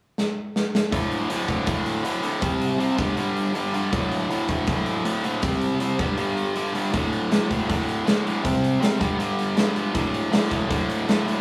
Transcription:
0.18 snare medium
0.56 snare medium
0.75 snare medium
0.92 1.28 D2 medium
0.92 1.29 A2 medium
0.92 1.29 D3 medium
0.92 kick loud
0.92 open hi-hat medium
1.11 open hi-hat soft
1.29 1.47 D2 medium
1.29 1.48 A2 medium
1.29 1.48 D3 medium
1.29 open hi-hat medium
1.48 1.66 D2 medium
1.48 1.66 A2 medium
1.48 1.67 D3 medium
1.48 kick medium
1.48 open hi-hat soft
1.67 2.03 D2 medium
1.67 2.04 A2 medium
1.67 2.04 D3 loud
1.67 kick loud
1.67 open hi-hat medium
1.86 open hi-hat medium
2.04 2.21 D2 medium
2.04 2.21 A2 medium
2.04 2.22 D3 medium
2.04 open hi-hat medium
2.22 2.41 D2 medium
2.22 2.41 A2 medium
2.22 2.41 D3 medium
2.22 open hi-hat medium
2.41 2.77 C3 medium
2.41 2.78 G3 medium
2.41 2.78 C4 medium
2.41 kick loud
2.41 open hi-hat medium
2.62 open hi-hat soft
2.78 2.97 C3 medium
2.78 2.98 G3 medium
2.78 2.98 C4 medium
2.78 open hi-hat medium
2.98 3.16 G2 medium
2.98 3.17 D3 medium
2.98 3.17 G3 medium
2.98 kick loud
2.98 open hi-hat soft
3.17 3.53 G2 medium
3.17 3.54 D3 medium
3.17 3.54 G3 loud
3.17 open hi-hat medium
3.37 open hi-hat soft
3.55 3.72 G2 medium
3.55 3.73 D3 medium
3.55 3.73 G3 medium
3.55 open hi-hat medium
3.73 3.92 G2 medium
3.73 3.92 D3 medium
3.73 3.92 G3 medium
3.73 open hi-hat soft
3.92 4.28 D2 medium
3.92 4.28 A2 medium
3.92 4.28 D3 medium
3.92 kick loud
3.92 open hi-hat medium
4.12 open hi-hat soft
4.29 4.47 D2 medium
4.29 4.48 A2 medium
4.29 4.48 D3 medium
4.29 open hi-hat medium
4.48 4.66 D2 medium
4.48 4.66 A2 medium
4.48 4.67 D3 loud
4.48 kick medium
4.48 open hi-hat medium
4.67 5.04 D2 loud
4.67 5.04 A2 loud
4.67 5.04 D3 loud
4.67 kick loud
4.67 open hi-hat medium
4.86 open hi-hat soft
5.05 5.22 D2 medium
5.05 5.23 A2 medium
5.05 5.24 D3 medium
5.05 open hi-hat medium
5.24 5.42 D2 medium
5.24 5.42 A2 medium
5.24 5.42 D3 medium
5.24 open hi-hat soft
5.42 5.79 C3 medium
5.42 5.79 G3 medium
5.42 5.80 C4 medium
5.42 kick loud
5.42 open hi-hat medium
5.61 open hi-hat soft
5.80 5.98 C3 medium
5.80 5.98 G3 medium
5.80 5.99 C4 medium
5.80 open hi-hat medium
5.99 6.16 G2 medium
5.99 6.17 D3 medium
5.99 6.17 G3 medium
5.99 kick loud
5.99 open hi-hat soft
6.17 6.54 G2 medium
6.17 6.54 D3 medium
6.17 6.55 G3 loud
6.17 open hi-hat medium
6.37 open hi-hat soft
6.55 6.73 G2 medium
6.55 6.74 D3 medium
6.55 6.74 G3 medium
6.55 open hi-hat medium
6.74 6.92 G2 medium
6.74 6.92 D3 medium
6.74 6.93 G3 medium
6.74 open hi-hat soft
6.93 7.30 D2 medium
6.93 7.30 A2 medium
6.93 7.31 D3 medium
6.93 kick medium
6.93 open hi-hat medium
7.13 open hi-hat soft
7.31 7.49 D2 medium
7.31 7.50 A2 medium
7.31 7.50 D3 medium
7.31 snare loud
7.31 open hi-hat medium
7.50 7.67 D2 medium
7.50 7.68 A2 medium
7.50 7.68 D3 medium
7.50 kick medium
7.50 open hi-hat soft
7.68 8.04 D2 medium
7.68 8.04 A2 medium
7.68 8.05 D3 loud
7.68 kick loud
7.68 open hi-hat medium
7.89 open hi-hat soft
8.05 8.24 D2 medium
8.05 8.25 A2 medium
8.05 8.25 D3 medium
8.05 snare loud
8.05 open hi-hat medium
8.25 8.43 D2 medium
8.25 8.43 A2 medium
8.25 8.44 D3 medium
8.25 open hi-hat soft
8.43 8.79 C3 medium
8.43 8.79 G3 medium
8.43 8.80 C4 medium
8.43 kick loud
8.43 open hi-hat medium
8.64 open hi-hat medium
8.80 8.99 C3 medium
8.80 8.99 G3 medium
8.80 8.99 C4 medium
8.80 snare loud
8.80 open hi-hat medium
9.00 9.17 G2 medium
9.00 9.17 D3 medium
9.00 9.18 G3 loud
9.00 kick loud
9.00 open hi-hat soft
9.18 9.55 G2 medium
9.18 9.56 D3 loud
9.18 9.56 G3 loud
9.18 open hi-hat medium
9.39 open hi-hat soft
9.56 9.74 G2 medium
9.56 9.74 D3 medium
9.56 9.75 G3 medium
9.56 snare medium
9.56 open hi-hat medium
9.75 9.93 G2 medium
9.75 9.93 D3 medium
9.75 9.94 G3 medium
9.75 open hi-hat soft
9.93 10.30 D2 medium
9.93 10.30 A2 medium
9.93 10.31 D3 loud
9.93 kick loud
9.93 open hi-hat medium
10.14 open hi-hat soft
10.31 10.49 D2 medium
10.31 10.50 A2 medium
10.31 10.50 D3 medium
10.31 snare loud
10.31 open hi-hat medium
10.50 10.68 D2 medium
10.50 10.68 A2 medium
10.50 10.69 D3 medium
10.50 kick medium
10.50 open hi-hat soft
10.69 11.06 D2 medium
10.69 11.07 A2 medium
10.69 11.07 D3 loud
10.69 kick loud
10.69 open hi-hat medium
10.90 open hi-hat soft
11.07 11.24 D2 medium
11.07 11.25 A2 medium
11.07 11.25 D3 medium
11.07 snare medium
11.07 open hi-hat medium
11.25 11.41 D2 medium
11.25 11.41 A2 medium
11.25 11.41 D3 medium
11.25 open hi-hat medium

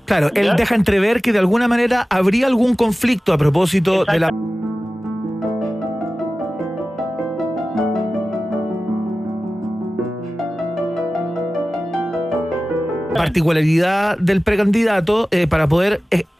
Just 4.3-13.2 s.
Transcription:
4.30 4.83 A2 medium
4.30 4.42 E3 soft
4.30 4.62 A3 medium
4.30 5.00 C4 medium
4.30 4.99 A4 medium
4.42 5.22 E3 soft
4.62 5.03 A3 soft
4.83 5.41 A2 soft
5.04 5.42 A3 medium
5.24 5.43 E3 soft
5.42 7.71 A2 medium
5.42 6.57 A4 medium
5.42 6.56 C5 soft
5.42 5.61 E5 medium
5.61 6.00 E3 soft
5.61 5.82 D5 medium
5.82 6.39 C4 soft
5.82 6.02 E5 medium
6.01 6.58 E3 soft
6.01 6.19 F5 medium
6.19 6.78 E4 soft
6.19 6.38 E5 medium
6.39 6.97 C4 soft
6.39 6.60 D5 medium
6.59 7.17 E3 medium
6.59 6.78 C5 medium
6.77 7.36 E4 soft
6.77 6.98 D5 medium
6.98 7.55 C4 soft
6.98 7.19 E5 medium
7.19 7.74 E3 soft
7.19 7.38 C5 medium
7.38 7.74 E4 soft
7.38 7.58 E5 medium
7.56 7.75 C4 soft
7.56 7.75 F5 medium
7.75 8.12 A2 medium
7.75 8.51 A4 medium
7.75 8.13 D5 medium
7.75 7.94 F#5 medium
7.94 8.30 F#3 soft
7.94 8.12 E5 medium
8.13 8.49 A2 soft
8.13 8.31 D5 medium
8.32 8.68 F#3 soft
8.32 8.51 E5 medium
8.50 8.86 A2 soft
8.50 9.59 F#4 soft
8.50 9.59 A4 soft
8.50 9.59 D5 medium
8.70 9.05 F#3 soft
8.88 9.23 A2 medium
9.06 9.42 F#3 soft
9.25 9.61 A2 soft
9.43 9.79 F#3 soft
9.62 9.99 A2 soft
9.81 9.99 F#3 soft
9.98 12.27 B2 medium
10.18 10.57 F3 soft
10.39 11.54 D4 soft
10.39 10.59 F5 medium
10.58 11.15 F3 soft
10.58 10.78 E5 medium
10.77 11.92 F4 soft
10.77 10.97 D5 medium
10.97 11.34 B4 soft
10.97 11.14 E5 medium
11.15 11.74 F3 medium
11.15 11.35 F5 medium
11.36 12.11 B4 soft
11.36 11.55 E5 medium
11.55 12.30 D4 medium
11.55 11.72 D5 medium
11.74 12.31 F3 soft
11.74 11.93 F5 medium
11.93 12.31 F4 medium
11.93 12.13 G5 medium
12.13 12.31 B4 soft
12.13 12.33 E5 medium
12.32 13.07 E2 medium
12.32 12.88 A4 medium
12.32 12.51 D5 medium
12.52 12.89 C3 soft
12.52 12.71 C5 medium
12.70 13.08 E3 soft
12.70 12.90 B4 medium
12.89 13.09 C3 soft
12.89 13.09 A4 medium
13.10 13.15 E2 medium
13.10 13.15 E4 soft
13.10 13.15 G#4 soft
13.10 13.15 B4 medium

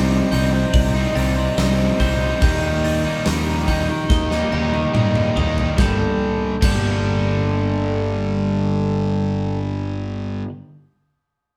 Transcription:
0.00 0.21 C2 loud
0.00 0.31 C3 loud
0.00 1.15 C3 medium
0.00 0.33 G3 loud
0.00 2.13 G3 medium
0.00 0.33 C4 loud
0.00 0.30 D#4 medium
0.00 0.35 D#4 loud
0.00 2.38 D#4 medium
0.00 1.15 G4 medium
0.00 2.38 D5 medium
0.00 2.39 C6 medium
0.00 0.32 A6 medium
0.31 0.63 C2 loud
0.31 0.95 C3 medium
0.31 0.55 G3 medium
0.31 0.53 C4 medium
0.31 1.57 D#4 medium
0.31 0.51 D#4 medium
0.31 1.15 G6 medium
0.31 open hi-hat medium
0.53 0.97 G3 medium
0.53 0.95 C4 medium
0.53 0.93 D#4 medium
0.53 muted overdriven electric guitar stroke medium
0.73 1.05 C2 loud
0.73 2.41 D5 medium
0.73 kick loud
0.73 open hi-hat loud
0.94 1.15 G3 medium
0.94 1.15 C4 medium
0.94 1.16 D#4 medium
0.94 snare soft
1.15 1.47 C2 medium
1.15 1.56 C3 medium
1.15 1.38 G3 medium
1.15 1.36 C4 medium
1.15 1.34 D#4 medium
1.15 3.26 G4 medium
1.15 1.99 A6 medium
1.15 open hi-hat medium
1.36 1.58 G3 medium
1.36 1.57 C4 medium
1.36 1.58 D#4 medium
1.36 muted overdriven electric guitar stroke medium
1.57 1.88 C2 loud
1.57 1.97 C3 loud
1.57 1.99 G3 medium
1.57 2.00 C4 medium
1.57 2.42 D#4 medium
1.57 2.00 D#4 loud
1.57 snare loud
1.57 open hi-hat loud
1.99 2.31 C2 loud
1.99 2.39 C3 medium
1.99 2.22 G3 loud
1.99 2.42 C4 medium
1.99 2.20 C4 medium
1.99 2.19 D#4 medium
1.99 2.40 G6 medium
1.99 kick medium
1.99 snare soft
1.99 open hi-hat medium
2.20 2.42 G3 medium
2.20 2.39 C4 medium
2.20 2.39 D#4 medium
2.41 3.04 D#2 loud
2.41 3.05 D#3 loud
2.41 4.52 D#3 medium
2.41 2.63 G3 loud
2.41 2.62 A#3 loud
2.41 2.61 D#4 loud
2.41 5.75 G4 medium
2.41 5.75 D#5 medium
2.41 5.75 A#5 medium
2.41 2.83 G6 medium
2.41 kick loud
2.41 open hi-hat loud
2.62 3.05 G3 medium
2.62 3.04 A#3 medium
2.62 3.03 D#4 medium
2.84 3.67 D#4 medium
2.84 3.68 A6 medium
2.84 open hi-hat medium
3.04 3.25 G3 medium
3.04 3.26 A#3 medium
3.04 3.26 D#4 medium
3.25 3.88 D#2 loud
3.25 3.66 D#3 loud
3.25 3.67 G3 loud
3.25 3.68 A#3 loud
3.25 3.68 D#4 loud
3.25 4.51 G4 medium
3.25 snare loud
3.25 open hi-hat medium
3.67 4.30 D#3 medium
3.67 3.89 G3 medium
3.67 3.88 A#3 medium
3.67 4.93 D#4 medium
3.67 3.87 D#4 medium
3.67 4.52 G6 medium
3.67 kick medium
3.67 open hi-hat medium
3.88 4.32 G3 medium
3.88 4.30 A#3 medium
3.88 4.29 D#4 medium
3.88 muted overdriven electric guitar stroke medium
4.09 4.41 D#2 loud
4.09 5.78 D#5 medium
4.09 kick loud
4.09 snare medium
4.30 4.52 G3 medium
4.30 4.52 A#3 medium
4.30 4.53 D#4 medium
4.30 snare medium
4.52 4.84 D#2 medium
4.52 4.93 D#3 medium
4.52 4.74 G3 medium
4.52 4.73 A#3 medium
4.52 4.71 D#4 medium
4.52 5.78 G4 medium
4.52 5.36 A#6 medium
4.52 high tom medium
4.72 4.93 G3 medium
4.72 4.94 A#3 medium
4.72 4.95 D#4 medium
4.72 muted overdriven electric guitar stroke medium
4.72 high tom medium
4.94 5.25 G2 medium
4.94 5.35 D#3 medium
4.94 5.35 G3 medium
4.94 5.36 A#3 loud
4.94 5.78 D#4 medium
4.94 5.37 D#4 loud
4.94 mid tom loud
5.15 mid tom medium
5.36 5.67 D#2 medium
5.36 5.75 D#3 medium
5.36 5.58 G3 medium
5.36 5.77 A#3 medium
5.36 5.57 A#3 medium
5.36 5.56 D#4 medium
5.36 5.78 D#6 medium
5.36 floor tom loud
5.57 5.77 G3 medium
5.57 5.76 A#3 medium
5.57 5.75 D#4 medium
5.57 floor tom loud
5.77 6.02 G1 loud
5.77 6.55 G2 medium
5.77 6.55 D3 loud
5.77 6.55 G3 medium
5.77 6.55 A#3 loud
5.77 6.55 D4 loud
5.77 9.58 A4 medium
5.77 6.55 A4 loud
5.77 9.58 G5 medium
5.77 6.03 G6 medium
5.77 kick loud
5.77 snare medium
5.81 6.55 G3 loud
6.61 10.42 G1 loud
6.61 10.45 G2 loud
6.61 10.48 D3 loud
6.61 10.45 G3 medium
6.61 10.47 A#3 loud
6.61 10.48 D4 loud
6.61 10.49 A4 loud
6.61 6.88 G6 medium
6.61 kick loud
6.61 crash medium
6.65 10.49 G3 loud

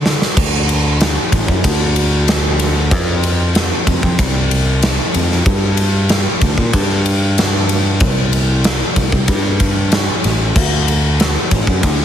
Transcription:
0.00 0.15 D3 loud
0.06 snare medium
0.22 snare medium
0.37 1.16 D2 medium
0.37 kick loud
0.37 crash loud
0.69 ride medium
1.00 snare loud
1.00 ride loud
1.32 1.46 A1 loud
1.32 kick medium
1.32 ride medium
1.48 1.62 F#2 medium
1.48 kick medium
1.64 2.92 D2 loud
1.64 kick loud
1.64 ride loud
1.96 ride medium
2.28 snare loud
2.28 ride loud
2.59 snare soft
2.59 ride medium
2.91 3.71 F2 loud
2.91 kick loud
2.91 ride loud
3.23 ride medium
3.55 snare loud
3.55 ride loud
3.87 4.00 F2 medium
3.87 kick medium
3.87 ride medium
4.03 4.16 F2 loud
4.03 kick medium
4.19 4.98 C2 loud
4.19 kick loud
4.19 ride loud
4.51 ride medium
4.82 snare loud
4.82 ride loud
5.14 5.41 F2 medium
5.14 ride medium
5.32 snare soft
5.46 6.25 G2 loud
5.46 kick loud
5.46 ride loud
5.77 ride medium
6.09 snare loud
6.09 ride loud
6.41 6.55 D2 medium
6.41 kick medium
6.41 ride medium
6.58 6.71 A#2 medium
6.58 kick medium
6.73 8.03 G2 loud
6.73 kick loud
6.73 ride loud
7.06 ride medium
7.38 snare loud
7.38 ride loud
7.69 ride medium
8.00 8.80 C2 medium
8.00 kick loud
8.00 ride loud
8.33 ride medium
8.64 snare loud
8.64 ride loud
8.96 9.10 C2 medium
8.96 kick medium
8.96 ride medium
9.12 9.26 C2 medium
9.12 kick medium
9.28 10.08 G2 loud
9.28 kick loud
9.28 ride loud
9.60 kick medium
9.60 ride medium
9.92 snare loud
9.92 ride loud
10.24 10.51 A1 medium
10.24 snare soft
10.24 ride medium
10.56 11.35 D2 loud
10.56 kick loud
10.56 crash loud
10.88 ride medium
11.20 snare loud
11.20 ride loud
11.51 11.65 A1 medium
11.51 kick medium
11.51 ride medium
11.67 11.81 F#2 medium
11.67 kick medium
11.83 12.04 D2 loud
11.83 kick loud
11.83 ride loud

